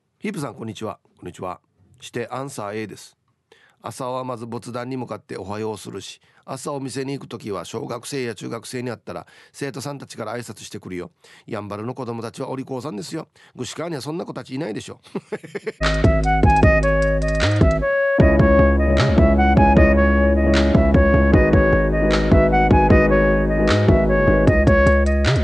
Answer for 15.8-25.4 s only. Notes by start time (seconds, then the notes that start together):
Already playing: G#1 D#5
15.85 clap, closed hi-hat
15.94 closed hi-hat
16.04 G#1 E5, kick, closed hi-hat
16.24 F#5, closed hi-hat
16.43 G#1 G#5, kick, closed hi-hat
16.50 closed hi-hat
16.56 closed hi-hat
16.63 G#1 D#5, kick, closed hi-hat
16.83 C#5, closed hi-hat
17.02 closed hi-hat
17.22 D#5, closed hi-hat
17.28 closed hi-hat
17.35 closed hi-hat
17.41 G#2, clap, closed hi-hat
17.46 closed hi-hat
17.51 closed hi-hat
17.56 closed hi-hat
17.61 G#1 E5, kick, closed hi-hat
17.71 closed hi-hat
17.81 C#5
18.18 C#2 C#3 G#3 E4 C#5 D#5, kick
18.39 C#2 C#5, kick
18.59 C#2
18.79 D#5
18.87 C#3 G#3 E4 C#5
18.98 C#3, clap
19.08 C#2
19.16 C#2 C#3 G#3 E4 C#5 E5, kick
19.38 F#5
19.56 C#2 C#3 G#3 E4 C#5 G#5, kick
19.75 C#2 C#3 G#3 E4 C#5 D#5, kick
19.96 C#5
20.36 D#5
20.44 C#3 G#3 E4 C#5
20.55 clap
20.73 C#2 C#3 G#3 E4 C#5 E5, kick
20.94 C#2 C#5, kick
21.12 C#2 C#3 G#3 E4 C#5
21.32 G#1 G#3 D#4 F#4 B4 D#5, kick
21.53 G#1 C#5, kick
21.73 G#1
21.92 D#5
22.01 G#3 D#4 F#4 B4
22.12 clap
22.30 G#1 G#3 D#4 F#4 B4 E5, kick
22.52 F#5
22.69 G#1 G#3 D#4 F#4 B4 G#5, kick
22.89 G#1 G#3 D#4 F#4 B4 D#5, kick
23.10 C#5
23.49 D#5
23.58 G#3 D#4 F#4 B4
23.69 G#2, clap
23.87 G#1 G#3 D#4 F#4 B4 E5, kick
24.08 C#5
24.18 F#1
24.26 G#1 G#3 D#4 F#4 B4
24.47 C#2 D#5, kick, closed hi-hat
24.67 C#2 C#5, kick, closed hi-hat
24.86 C#2, closed hi-hat
25.06 D#5, closed hi-hat
25.26 C#3, clap, closed hi-hat
25.35 C#2, closed hi-hat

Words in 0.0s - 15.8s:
ヒープさんこんにちは。こんにちは。してアンサー A です。朝はまず仏壇に向かっておはようするし朝お店に行く時は小学生や中学生に会ったら生徒さんたちから挨拶してくるよ。やんばるの子供たちはお利口さんですよ。具志川にはそんな子たちいないでしょ。